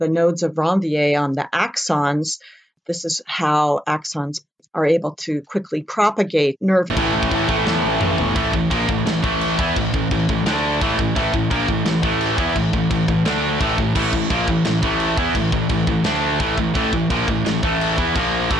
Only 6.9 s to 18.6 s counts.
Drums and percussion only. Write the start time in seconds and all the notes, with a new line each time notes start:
6.97 kick, china
7.23 kick
7.31 kick, china
7.49 kick
7.67 snare
8.01 mid tom
8.18 floor tom
8.36 kick, china
8.53 kick
8.71 kick, china
8.89 kick
9.07 snare, china
9.24 kick
9.41 china
9.59 kick
9.76 kick, china
9.94 kick
10.11 kick, china
10.29 kick
10.46 snare, china
10.81 kick, china
10.99 kick
11.16 kick, china
11.34 kick
11.51 kick, china
11.68 kick
11.86 snare, china
12.03 kick
12.21 china
12.38 kick
12.56 kick, china
12.73 kick
12.91 kick, china
13.08 kick
13.25 snare, china
13.61 kick, china
13.78 kick
13.96 kick, crash, china
14.13 kick
14.30 kick, china
14.48 kick
14.65 snare, china
14.83 kick
15.00 china
15.17 kick
15.35 kick, china
15.52 kick
15.69 kick, china
15.87 kick
16.04 snare, china
16.40 kick, china
16.58 kick
16.75 kick, china
16.93 kick
17.10 kick, china
17.28 kick
17.46 snare, china
17.63 kick
17.81 china
17.98 kick
18.16 kick, china
18.51 kick, china